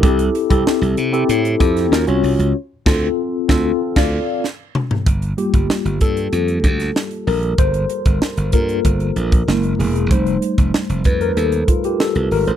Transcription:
<<
  \new Staff \with { instrumentName = "Tine electric piano" } { \time 4/4 \key g \dorian \tempo 4 = 95 <c' e' g' a'>8 r16 <c' e' g' a'>8. r16 <c' e' g' a'>8 r16 <c' e' g' a'>8 <des' f' ges' bes'>16 <des' f' ges' des''>8 r16 | r8 <c' f' a'>8 r8 <c' f' a'>8 r16 <d'' f''>8 r4 r16 | r8 g'4 a'2 bes'8 | c''4. bes'2 gis'8 |
c''8 r4 b'16 bes'16 a'8 f'16 g'16 a'8 bes'16 c''16 | }
  \new Staff \with { instrumentName = "Tine electric piano" } { \time 4/4 \key g \dorian r1 | r1 | r8 <g bes f'>2.~ <g bes f'>8~ | <g bes f'>8 r4 <bes f' a'>8 r4 <gis ais e'>8 r8 |
<g a ees'>4. r2 r8 | }
  \new Staff \with { instrumentName = "Slap bass" } { \clef bass \time 4/4 \key g \dorian c,8 r16 c,16 r16 c,16 c8 a,8 f,8 ees,16 c,16 c,16 des,16 | r8 d,8 r8 d,8 r16 d,8 r4 r16 | g,,8 r16 g,,16 r16 g,,16 g,8 f,8 d,8 r8 bes,,8 | g,,8 r16 g,,16 r16 g,,16 g,8 g,,8 bes,,8 fis,,8 e,,8 |
f,,8 r16 f,,16 r16 f,,16 f,8 ees,8 r8. c,16 aes,,16 a,,16 | }
  \new DrumStaff \with { instrumentName = "Drums" } \drummode { \time 4/4 <hh bd>16 hh16 hh16 <hh bd>16 sn16 hh16 hh16 hh16 hh16 hh16 <hh bd>16 <hh sn>16 sn16 hh16 hho16 hh16 | r8 <cymc bd sn>8 r8 <bd sn>8 r16 <cymc bd sn>8. sn8 toml16 tomfh16 | <hh bd>16 hh16 hh16 <hh bd>16 sn16 hh16 <hh bd>16 hh16 hh16 hh16 <hh bd>16 <hh sn>16 sn16 hh16 hho16 hh16 | <hh bd>16 hh16 hh16 <hh bd>16 sn16 hh16 <hh bd>16 hh16 <hh bd>16 hh16 hh16 <hh bd>16 sn16 hh16 hho16 hh16 |
<hh bd>16 hh16 hh16 <hh bd>16 sn16 hh16 <hh bd>16 hh16 hh16 hh16 <hh bd>16 hh16 sn16 hh16 hho16 hh16 | }
>>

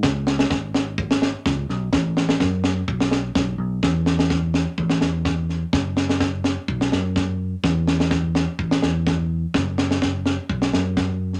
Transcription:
<<
  \new Staff \with { instrumentName = "Fingered electric bass" } { \clef bass \time 4/4 \key a \lydian \tempo 4 = 126 cis,4 gis,,2 cis,8 b,,8 | a,,4 fis,4 b,,4 b,,8 b,,8 | e,2 a,,8 e,4. | fis,,2 b,,8 fis,4. |
e,2 a,,8 e,4. | fis,,2 b,,8 fis,4. | }
  \new DrumStaff \with { instrumentName = "Drums" } \drummode { \time 4/4 <bd sn>8 sn16 sn16 <bd sn>8 sn8 bd16 sn16 sn8 <bd sn>8 sn8 | <bd sn>8 sn16 sn16 <bd sn>8 sn8 bd16 sn16 sn8 <bd sn>4 | <bd sn>8 sn16 sn16 <bd sn>8 sn8 bd16 sn16 sn8 <bd sn>8 sn8 | <bd sn>8 sn16 sn16 <bd sn>8 sn8 bd16 sn16 sn8 <bd sn>4 |
<bd sn>8 sn16 sn16 <bd sn>8 sn8 bd16 sn16 sn8 <bd sn>4 | <bd sn>8 sn16 sn16 <bd sn>8 sn8 bd16 sn16 sn8 <bd sn>8. sn16 | }
>>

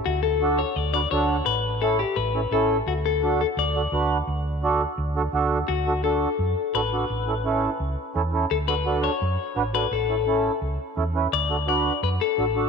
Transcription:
<<
  \new Staff \with { instrumentName = "Clean electric guitar" } { \time 4/4 \key d \major \tempo 4 = 170 fis'8 a'4 cis''8 d''8 d''8 cis''4 | b'4 a'8 g'8 b'4 a'8. r16 | fis'8 a'4 a'8 d''2~ | d''2. r4 |
fis'4 a'2 b'4~ | b'2.~ b'8 r8 | a'8 b'4 cis''2 b'8 | a'2 r2 |
d''4 d''4 b'8 a'4. | }
  \new Staff \with { instrumentName = "Accordion" } { \time 4/4 \key d \major r4 <d' fis' a'>8 r4 <d' fis' b'>8 <d' fis' a'>8 r8 | r4 <cis' e' a'>8 r4 <cis' e' a'>8 <cis' e' a'>8 r8 | r4 <d' fis' a'>8 r4 <d' fis' a'>8 <d' fis' b'>8 r8 | r4 <d' fis' a'>8 r4 <d' fis' a'>8 <d' fis' a'>8 r8 |
r8 <d' fis' a'>8 <d' fis' a'>8 r4. <d' fis' a'>8 <d' fis' a'>8 | r8 <cis' e' a'>8 <cis' e' a'>8 r4. <cis' e' a'>8 <cis' e' a'>8 | r8 <d' fis' a'>8 <d' fis' a'>8 r4. <d' fis' b'>8 <d' fis' a'>8 | r8 <cis' e' a'>8 <cis' e' a'>8 r4. <cis' e' a'>8 <cis' e' b'>8 |
r8 <d' fis' a'>8 <d' fis' b'>8 r4. <d' fis' a'>8 <d' fis' a'>8 | }
  \new Staff \with { instrumentName = "Fingered electric bass" } { \clef bass \time 4/4 \key d \major d,2 d,4 d,4 | a,,2 a,,4 a,,4 | d,2 d,4 d,4 | d,2 d,4 d,4 |
d,2 fis,8 r8 a,,4 | a,,2 cis,8 r8 e,4 | d,2 fis,8 r8 a,,4 | a,,2 cis,8 r8 e,4 |
d,2 fis,8 r8 a,,4 | }
>>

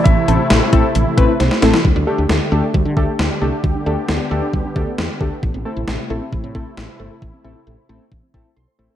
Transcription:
<<
  \new Staff \with { instrumentName = "Grand piano" } { \time 4/4 \key d \dorian \tempo 4 = 134 e''2. r4 | r1 | r1 | r1 |
r1 | }
  \new Staff \with { instrumentName = "Synth arpeggio sound" } { \time 4/4 \key d \dorian e16 e16 e16 e'16 r16 c''16 c''16 a'16 e16 e16 e16 e'16 c''16 c''16 c'16 e16 | g16 d'16 a'16 g'16 a'16 d''16 a'16 d'16 g16 d'16 a'16 g'16 a'16 d''16 d''16 a'16 | g16 d'16 a'16 g'16 a'16 d''16 a'16 d'16 g16 d'16 a'16 g'16 a'16 d''16 d''16 a'16 | e16 c'16 a'16 e'16 a'16 c''16 a'16 c'16 e16 c'16 a'16 e'16 a'16 c''16 c''16 a'16 |
e16 c'16 a'16 e'16 a'16 c''16 a'16 c'16 e16 c'16 a'16 e'16 a'16 c''16 c''16 a'16 | }
  \new Staff \with { instrumentName = "Synth keys" } { \time 4/4 \key d \dorian << { r1 | r1 | r1 | r1 |
r2. c'''4 | } \\ { r8 <a c' e' a'>8 r8 <a c' e' a'>8 r8 <a c' e' b'>8 r8 <a c' e' a'>8 | r8 <a d' g' a'>8 r8 <a d' g' a'>8 r8 <a d' g' a'>8 r8 <a d' g' a'>8 | r8 <a d' g' a'>8 r8 <a d' g' a'>8 r8 <a d' g' a'>8 r8 <a d' g' a'>8 | r8 <a c' e' a'>8 r8 <a c' e' a'>8 r8 <a c' e' a'>8 r8 <a c' e' a'>8 |
r8 <a c' e' a'>8 r8 <a c' e' a'>8 r8 <a c' e' a'>8 r8 <a c' e' a'>8 | } >> }
  \new Staff \with { instrumentName = "Analog synth pad" } { \time 4/4 \key d \dorian << { <c e'>1 | <d g'>1~ | <d g'>1 | <c e'>1~ |
<c e'>1 | } \\ { a1 | a1 | b1 | a1~ |
a1 | } >> }
  \new Staff \with { instrumentName = "Fretless electric bass" } { \clef bass \time 4/4 \key d \dorian a,,16 r16 a,,16 r16 a,,16 r16 a,,16 r16 a,,16 r16 a,,16 r16 b,,16 r16 a,,16 r16 | d,16 d,16 r16 d,16 d,16 r16 d,16 r16 d,16 d16 d,16 r16 d,16 r16 c,16 r16 | d,16 r16 d,16 r16 d,16 r16 d,16 r16 d,16 r16 d,16 r16 e,16 r16 d,16 r16 | a,,16 a,,16 r16 a,,16 a,,16 r16 a,,16 r16 a,,16 a,16 a,,16 r16 a,,16 r16 g,,16 r16 |
a,,16 r16 a,,16 r16 a,,16 r16 a,,16 r16 a,,16 r16 a,,16 r16 b,,16 r16 a,,16 r16 | }
  \new DrumStaff \with { instrumentName = "Drums" } \drummode { \time 4/4 <hh bd>8 hh8 <hh sn>8 <hh bd>8 hh8 <hh bd>8 <hh sn>16 sn16 <hh sn>16 sn16 | bd4 sn4 bd8 bd8 sn4 | bd4 sn4 bd8 bd8 sn8 bd8 | bd4 sn4 bd8 bd8 sn4 |
bd4 r4 bd8 bd8 r4 | }
>>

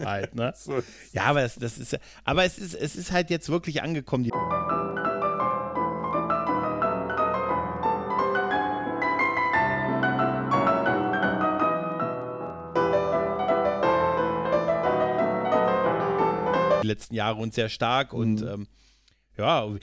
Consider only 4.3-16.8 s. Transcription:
<<
  \new Staff \with { instrumentName = "Grand piano" } { \time 3/4 \key e \minor \tempo 4 = 174 <b' b''>8 <d'' d'''>8 <e'' e'''>8. fis'''16 <e'' e'''>8 <d'' d'''>8 | <c'' c'''>4 <b' b''>8. c'''16 <d'' d'''>8 <e'' e'''>8 | <b' b''>8 <dis'' dis'''>8 <e'' e'''>8. fis'''16 <dis'' dis'''>8 <c'' c'''>8 | <b' b''>4 <a' a''>8. b''16 <c'' c'''>8 <fis'' fis'''>8 |
<gis'' gis'''>4. <b'' b'''>8 <c''' c''''>8 <b'' b'''>8 | <a'' a'''>4. <fis'' fis'''>8 <e'' e'''>8 r8 | <cis'' cis'''>8 <e'' e'''>8 <fis'' fis'''>8. g'''16 <fis'' fis'''>8 <dis'' dis'''>8 | <dis'' dis'''>4 <e'' e'''>4 r4 |
<e' g' b'>8 d''8 <g' b' e''>8. fis''16 <g' b' e''>8 d''8 | <e' a' c''>8 a'8 b'8. c''16 d''8 e''8 | <dis' fis' b'>8 dis''8 e''8. fis''16 <a' b' dis''>8 c''8 | <e' g' b'>8 g'8 a'8. b'16 c''8 d''8 | }
  \new Staff \with { instrumentName = "Grand piano" } { \clef bass \time 3/4 \key e \minor <e,, e,>4 <e g b>4 <e g b>4 | <e,, e,>4 <e a e'>4 <e a e'>4 | <dis,, dis,>4 <fis b a'>4 <fis b a'>4 | <e,, e,>4 <g b g'>4 <g b g'>4 |
<d,, d,>4 <b e'>4 <b e'>4 | <c,, c,>4 <a c' e'>4 <a c' e'>4 | <cis,, cis, fis ais e'>4 <b,,, b,, g b e'>4 <b,,, b,, fis b dis'>4 | <e b e'>4 b,4 e,4 |
<e,, e,>4 <g b e'>4 <g b e'>4 | <e,, e,>4 <e a e'>4 <e a e'>4 | <dis,, dis,>4 <fis a b>4 <fis a b>4 | <e,, e,>4 <e g b>4 <e g b>4 | }
>>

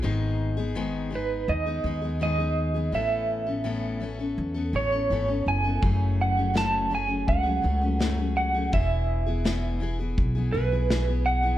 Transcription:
<<
  \new Staff \with { instrumentName = "Clean electric guitar" } { \time 4/4 \key e \major \tempo 4 = 83 r4. b'8 dis''4 dis''4 | e''2~ e''8 cis''4 gis''8~ | gis''8 fis''8 a''8 gis''8 fis''4. fis''8 | e''4. r4 b'4 fis''8 | }
  \new Staff \with { instrumentName = "Steel-string acoustic guitar" } { \time 4/4 \key e \major <gis, dis gis b dis' gis'>8. <gis b dis' gis'>16 <gis, dis gis b dis' gis'>8 <gis b dis' gis'>8. <gis b dis' gis'>16 <gis b dis' gis'>16 <gis b dis' gis'>16 <gis, dis gis b dis' gis'>16 <gis b dis' gis'>8 <gis b dis' gis'>16 | <a, e b cis' a'>8. <b cis' a'>16 <a, e b cis' a'>8 <e b cis' a'>16 <b cis' a'>8 <b cis' a'>16 <e b cis' a'>16 <b cis' a'>16 <a, e b cis' a'>16 <b cis' a'>8 <b cis' a'>16 | <fis, cis fis a cis' gis'>8. <fis a cis' gis'>16 <fis, cis fis a cis'>8 <fis a cis' gis'>16 <fis a cis' gis'>8 <fis a cis' gis'>16 <fis a cis' gis'>16 <fis a cis' gis'>16 <fis, cis fis a cis' gis'>16 <fis a cis' gis'>8 <fis a cis' gis'>16 | <e, b, e b e' gis'>8. <e b e' gis'>16 <e, b, e b e' gis'>8 <e b e' gis'>16 <e b e' gis'>8 <e b e' gis'>16 <e b e' gis'>16 <e b e' gis'>16 <e, b, e b e' gis'>16 <e b e' gis'>8 <e b e' gis'>16 | }
  \new Staff \with { instrumentName = "Upright bass" } { \clef bass \time 4/4 \key e \major gis,,2 dis,8 dis,4. | a,,2 e,8 a,,8 gis,,8 fis,,8 | fis,,2 cis,8 cis,4. | e,,2 b,,8 b,,4. | }
  \new DrumStaff \with { instrumentName = "Drums" } \drummode { \time 4/4 r4 r4 r4 r4 | r4 r4 r4 r4 | bd4 sn4 bd4 sn4 | bd4 sn4 bd4 sn4 | }
>>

